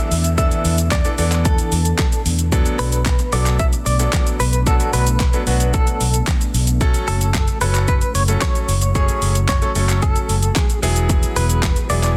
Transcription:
Already playing: E3 B3 D4 A4 E5, downlifter
0.11 E2, open hi-hat, shaker
0.24 closed hi-hat, shaker
0.38 E3 B3 D4 A4 E5, kick, closed hi-hat, shaker
0.51 closed hi-hat, shaker
0.65 E2, open hi-hat, shaker
0.78 closed hi-hat, shaker
0.91 D5, kick, snare, clap, closed hi-hat, shaker
1.05 E3 B3 D4 A4, closed hi-hat, shaker
1.18 E2 E3 B3 D4 A4, open hi-hat, shaker
1.32 clap, closed hi-hat, shaker
1.45 A4, kick, closed hi-hat, shaker
1.58 closed hi-hat, shaker
1.72 E2, open hi-hat, shaker
1.85 closed hi-hat, shaker
1.99 kick, snare, clap, closed hi-hat, shaker
2.12 closed hi-hat, shaker
2.26 E2, open hi-hat, shaker
2.39 closed hi-hat, shaker
2.52 F#3 A3 B3 D4 A4, kick, closed hi-hat, shaker
2.66 closed hi-hat, shaker
2.79 B1 B4, open hi-hat, shaker
2.92 closed hi-hat, shaker
3.06 kick, snare, clap, closed hi-hat, shaker
3.19 closed hi-hat, shaker
3.32 B1 F#3 B3 D4 A4 D5, open hi-hat, shaker
3.46 clap, closed hi-hat, shaker
3.59 E5, kick, closed hi-hat, shaker
3.73 closed hi-hat, shaker
3.86 B1 D5, open hi-hat, shaker
3.99 F#3 B3 D4 A4, closed hi-hat, shaker
4.13 kick, snare, clap, closed hi-hat, shaker
4.27 closed hi-hat, shaker
4.40 B1 B4, open hi-hat, shaker
4.53 closed hi-hat, shaker
4.66 F#3 B3 D4 F#4 A4, kick, closed hi-hat, shaker
4.80 closed hi-hat, shaker
4.93 B1 B4, open hi-hat, shaker
5.07 closed hi-hat, shaker
5.20 kick, snare, clap, closed hi-hat, shaker
5.33 F#3 B3 D4 A4, closed hi-hat, shaker
5.47 B1 F#3 B3 D4 F#4, open hi-hat, shaker
5.60 closed hi-hat, shaker
5.74 A4, kick, closed hi-hat, shaker
5.87 closed hi-hat, shaker
6.01 B1, open hi-hat, shaker
6.14 closed hi-hat, shaker
6.27 kick, snare, clap, closed hi-hat, shaker
6.41 closed hi-hat, shaker
6.54 B1, open hi-hat, shaker
6.67 closed hi-hat, shaker
6.81 F#3 A3 C#4 F#4 A4, kick, closed hi-hat, shaker
6.94 closed hi-hat, shaker
7.08 F#1 A4, open hi-hat, shaker
7.21 closed hi-hat, shaker
7.34 kick, snare, clap, closed hi-hat, shaker
7.48 closed hi-hat, shaker
7.61 F#1 F#3 A3 C#4 A4 B4, open hi-hat, shaker
7.75 clap, closed hi-hat, shaker
7.88 B4, kick, closed hi-hat, shaker
8.01 closed hi-hat, shaker
8.15 F#1 C#5, open hi-hat, shaker
8.28 F#3 A3 C#4 A4, closed hi-hat, shaker
8.41 C#5, kick, snare, clap, closed hi-hat, shaker
8.55 closed hi-hat, shaker
8.68 F#1, open hi-hat, shaker
8.82 closed hi-hat, shaker
8.95 F#3 A3 C#4 G#4 C#5, kick, closed hi-hat, shaker
9.08 closed hi-hat, shaker
9.22 F#1, open hi-hat, shaker
9.35 closed hi-hat, shaker
9.49 C#5, kick, snare, clap, closed hi-hat, shaker
9.62 F#3 A3 C#4 A4, closed hi-hat, shaker
9.75 F#1 F#3 A3 C#4 A4, open hi-hat, shaker
9.89 clap, closed hi-hat, shaker
10.02 A4, kick, closed hi-hat, shaker
10.16 closed hi-hat, shaker
10.29 F#1, open hi-hat, shaker
10.43 closed hi-hat, shaker
10.55 G#4, kick, snare, clap, closed hi-hat, shaker
10.70 closed hi-hat, shaker
10.82 E1 E3 F#3 B3 E4 G#4, open hi-hat, shaker
10.96 closed hi-hat, shaker
11.09 kick, closed hi-hat, shaker
11.23 closed hi-hat, shaker
11.36 E1 B4, open hi-hat, shaker
11.50 closed hi-hat, shaker
11.63 kick, snare, clap, closed hi-hat, shaker
11.76 closed hi-hat, shaker
11.90 E1 F#3 B3 E4 G#4 D5, open hi-hat, shaker
12.03 clap, closed hi-hat, shaker

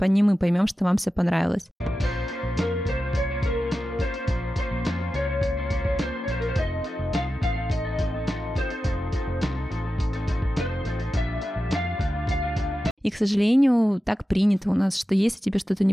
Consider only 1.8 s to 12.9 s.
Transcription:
Already playing: A1 C3 G3 A#3 E4 D5
1.86 floor tom
2.00 A#1 A#2 F3 A#3 C#4 F4 C5, kick, closed hi-hat, crash
2.28 A#3 C#4, closed hi-hat
2.32 F4 C5
2.43 A#1
2.57 F2 A#2 F3 A#3 C#4 F4 A#4, snare, closed hi-hat
2.61 C5
2.73 A#3 C#4 F4 C5
2.85 C2 A#3 C#4 C5, kick, closed hi-hat
2.89 F4 C5
3.02 A#3 C#4 F4 C5
3.13 C#5, kick, closed hi-hat
3.30 A#3 C#4 F4 C5
3.42 A#3 C#4 A#4, kick, closed hi-hat
3.47 F4 C5
3.59 A#3 C#4 F4 C5
3.71 A#2 F3 A#3 C#4 F4 C5, snare, closed hi-hat
3.99 A#3 C#4 C5, kick, snare, closed hi-hat
4.03 F4 C5
4.14 F4 C5, closed hi-hat
4.18 A#3 C#4
4.28 A#1 A#2 F3 A#3 C#4 F4 C5, kick, closed hi-hat
4.56 A#3 C#4 F4 C5, kick, closed hi-hat
4.60 C5
4.71 A#1
4.85 F2 A#2 F3 A#3 C#4 F4 C5, snare, closed hi-hat
5.00 A#3 C#4 F4 C5
5.13 C#2 A#3 C#4 F4 C5 C#5, closed hi-hat
5.28 A#3 C#4 F4 C5
5.41 kick, closed hi-hat
5.57 A#3 C#4 F4 C5
5.70 A#3 C#4 F4 C5, kick, closed hi-hat
5.85 A#3 C#4 F4 C5, kick
5.99 A#2 F3 A#3 C#4 F4 C5, snare, closed hi-hat
6.24 A#3 C#5
6.28 A#1 C#4 F4 C5, snare, closed hi-hat
6.40 A#4 C5, closed hi-hat
6.44 A#3 C#4 F4
6.48 C5
6.56 F1 F3 C4 D#4 A4 D#5, kick, closed hi-hat
6.84 F3 C4 D#4 A4, closed hi-hat
6.99 F1
7.12 C2 F3 C4 D#4 A4 F5, snare, closed hi-hat
7.27 C4 D#4 A4
7.41 A1 F3 C4 D#4 A4 F5, kick, closed hi-hat
7.55 C4 D#4 A4
7.70 D#5, kick, closed hi-hat
7.85 C4 D#4 A4
7.99 F3 C4 D#4 A4, kick, closed hi-hat
8.14 C4 D#4 A4
8.27 F3 C4 D#4 A4, snare, closed hi-hat
8.55 F3 C4 D#4 A4 C5, kick, snare, closed hi-hat
8.69 C4 D#4 A4, closed hi-hat
8.84 F1 F3 C4 D#4 A4, kick, closed hi-hat
9.12 F3 C4 D#4 A4, kick, closed hi-hat
9.27 F1
9.41 C2 F3 C4 D#4 A4, snare, closed hi-hat
9.56 C4 D#4 A4
9.70 A1 F3 C4 D#4 A4, closed hi-hat
9.84 C4 D#4 A4
9.98 kick, closed hi-hat
10.13 C4 D#4 A4, closed hi-hat
10.28 F3 C4 D#4 A4, kick, closed hi-hat
10.42 C4 D#4 A4, kick
10.56 F1 F3 C4 D#4 A4 C5, snare, closed hi-hat
10.84 A1 F3 C4 D#4 A4, snare, closed hi-hat
10.99 C4 D#4 A4, closed hi-hat
11.13 A#1 A#2 D3 G3 D4 F4, kick, closed hi-hat
11.17 E5
11.41 D3 G3 D4 F4, closed hi-hat
11.56 A#1
11.69 F2 A#2 D3 G3 D4 F4, snare, closed hi-hat
11.75 F5
11.85 G3 D4 F4
11.98 D2 D3 G3 D4 F4, kick, closed hi-hat
12.13 G3 D4 F4
12.27 F5, kick, closed hi-hat
12.42 G3 D4 F4
12.56 D3 G3 D4 F4, kick, closed hi-hat
12.71 G3 D4 F4
12.84 C2 A#2 D3 G3 D4 F4 E5, snare, closed hi-hat

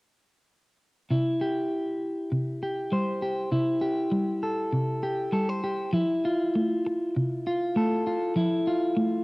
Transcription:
1.11 C3 E4
1.41 G4
2.32 C3
2.63 G4
2.92 G3 C5
3.22 G4
3.52 C3 E4
3.81 G4
4.12 G3
4.43 A4
4.72 C3
5.03 G4
5.32 G3 A4
5.49 C5
5.64 G4
5.93 F3 E4
6.25 F4
6.55 A3
6.86 muted clean electric guitar stroke
7.16 C3
7.47 F4
7.76 A3 A4
8.07 F4
8.36 F3 E4
8.67 F4
8.97 A3

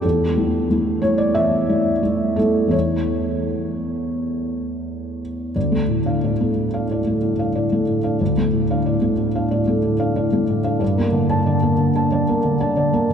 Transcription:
0.02 E2 A4
0.37 A3 E4
0.71 A3 E4
1.02 A3 E4 C#5
1.18 D5
1.35 E3 E5
1.69 A3 E4
2.03 A3 E4
2.36 A3 E4 A4
2.67 E2 A3 C#5
2.72 E4
5.56 D2 D5
5.72 A3 A4
5.89 A2
6.06 D4 F5
6.24 A2 D5
6.41 A3 A4
6.57 A2
6.74 D4 F5
6.91 A2 D5
7.07 A3 A4
7.22 A2
7.39 D4 F5
7.55 A2 D5
7.72 A3 A4
7.88 A2
8.04 D4 F5
8.21 D2 D5
8.37 A3 A4
8.53 A2
8.70 D4 F5
8.86 A2 D5
9.01 A3 A4
9.17 A2
9.35 D4 F5
9.51 A2 D5
9.67 A3 A4
9.84 A2
9.99 D4 F5
10.16 A2 D5
10.33 A3 A4
10.49 A2
10.64 D4 F5
10.79 G2 D5
10.98 A#3 A#4
11.12 D3
11.30 D4 A5
11.46 D3 D5
11.62 A#3 A#4
11.78 D3
11.96 D4 A5
12.12 D3 D5
12.28 A#3 A#4
12.45 D3
12.60 D4 A5
12.77 D3 D5
12.93 A#3 A#4
13.10 D3

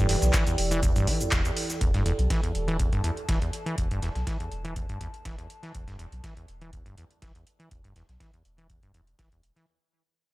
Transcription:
Already playing: E1 E3 E4 G4 A4 B4 D5 G5
0.09 G2, snare, closed hi-hat, open hi-hat
0.22 B1, snare, shaker
0.33 E3, kick, snare, clap, closed hi-hat, shaker
0.47 E2, closed hi-hat, shaker
0.58 E1, closed hi-hat, open hi-hat
0.71 E3, closed hi-hat, shaker
0.83 E2, kick, closed hi-hat, shaker
0.96 E1 G2, closed hi-hat, shaker
1.07 E3, kick, closed hi-hat, open hi-hat
1.20 E2, closed hi-hat, shaker
1.31 E1 E2, kick, snare, clap, closed hi-hat, shaker
1.45 E2, closed hi-hat, shaker
1.57 closed hi-hat, open hi-hat
1.70 snare, closed hi-hat, shaker
1.81 E1 E2 A4, kick, closed hi-hat
1.94 G2, snare, closed hi-hat
2.06 E2, closed hi-hat
2.19 B1, closed hi-hat
2.27 E3 A5, kick, snare, closed hi-hat
2.43 E2, closed hi-hat
2.55 E1, closed hi-hat
2.68 E3, closed hi-hat
2.79 E2, kick, closed hi-hat
2.92 E1 G2, closed hi-hat
3.04 E2, closed hi-hat
3.17 closed hi-hat
3.29 E1 E3, kick, snare, closed hi-hat
3.42 E2, closed hi-hat
3.53 closed hi-hat
3.66 E3, closed hi-hat
3.78 E1 E2, kick, closed hi-hat
3.91 G2, closed hi-hat
4.02 E2, snare, closed hi-hat
4.15 B1, snare, closed hi-hat
4.27 E3, kick, snare, closed hi-hat
4.40 E2, closed hi-hat
4.52 E1, closed hi-hat
4.65 E3, closed hi-hat
4.76 E2, kick, closed hi-hat
4.89 E1 G2, closed hi-hat
5.01 E2, kick, closed hi-hat
5.14 closed hi-hat
5.25 E1 E3, kick, snare, closed hi-hat
5.38 E2, closed hi-hat
5.50 closed hi-hat
5.63 E3, snare, closed hi-hat
5.75 E1 E2, kick, closed hi-hat
5.88 G2, snare, closed hi-hat
5.99 E2, closed hi-hat
6.12 B1, closed hi-hat
6.24 E3, kick, snare, closed hi-hat
6.37 E2, closed hi-hat
6.48 E1, closed hi-hat
6.61 E3, closed hi-hat
6.73 E2, kick, closed hi-hat
6.86 E1 G2, closed hi-hat
6.97 E2, closed hi-hat
7.11 closed hi-hat
7.22 E1 E3, kick, snare, closed hi-hat
7.35 E2, closed hi-hat
7.47 closed hi-hat
7.60 E3, closed hi-hat
7.71 E1 E2, kick, closed hi-hat
7.84 G2, closed hi-hat
7.96 E2, snare, closed hi-hat
8.09 B1, snare, closed hi-hat
8.20 E3, kick, snare, closed hi-hat
8.33 E2, closed hi-hat
8.45 E1, closed hi-hat
8.58 E3, closed hi-hat
8.70 E2, kick, closed hi-hat
8.83 E1 G2, closed hi-hat
8.94 E2, closed hi-hat
9.07 closed hi-hat
9.19 E1 E3, kick, snare, closed hi-hat
9.32 E2, closed hi-hat
9.43 closed hi-hat
9.56 E3, snare, closed hi-hat

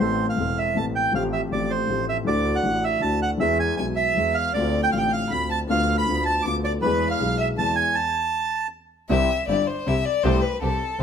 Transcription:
Already playing: E3
0.00 A1 A2 B3 C4 A4 C5
0.29 F5
0.36 E1 E2 E3 B3 C4
0.40 A4
0.58 E5
0.74 A1 A2 E3 B3 C4 A5
0.79 A4
0.95 G5
1.12 A1 A2 F3 A3 C4 F5
1.16 G4
1.33 E5
1.50 A1 A2 F3 A3 C4 G4 D5
1.70 C5
1.87 A1 A2 F3 A3 C4
1.91 G4
2.09 E5
2.25 D2 D3 E3 A3 D4 F#4 D5
2.56 F#5
2.63 A1 A2 E3 A3 D4 F#4
2.84 E5
3.00 D2 D3 E3 A3 D4 A5
3.04 F#4
3.22 F#5
3.37 E2 E3 G#3 B3 E5
3.42 G#4
3.60 G#5
3.76 B1 B2 E3 G#3 B3 G#5
3.80 G#4
3.96 E5
4.16 E2 E3 G#3 B3 G#4
4.34 F5
4.54 D2 D3 A3 C4 D5
4.58 F4
4.82 G5
4.92 A1 A2 D3 A3 C4 F4 F5
4.97 G5
5.11 F5
5.29 D2 D3 A3 C4 B5
5.33 F4
5.50 A5
5.67 D2 D3 A3 B3 F4 F5
5.98 B5
6.05 D2 D3 A3 B3 F4
6.25 A5
6.42 D2 D3 A3 B3 D6
6.47 F4 D6
6.64 D5
6.82 E2 E3 G#3 B3 B4
6.86 G#4
7.11 F5
7.20 B1 B2 E3 G#3 B3 G#4
7.38 E5
7.58 E2 E3 G#3 B3 G#4 A5
7.76 G#5
7.95 A5
9.10 C2 C3 E3 G3 C4 E4 G4 E5
9.48 G1 G2 C4 E4 G4 D5
9.67 C5
9.86 C2 C3 C4 E4 G4 E5
10.05 D5
10.23 C2 C3 E3 A3 C4 G4 A4 C5
10.42 B4
10.61 C2 C3 C4 G4 A4
10.99 C2 C3

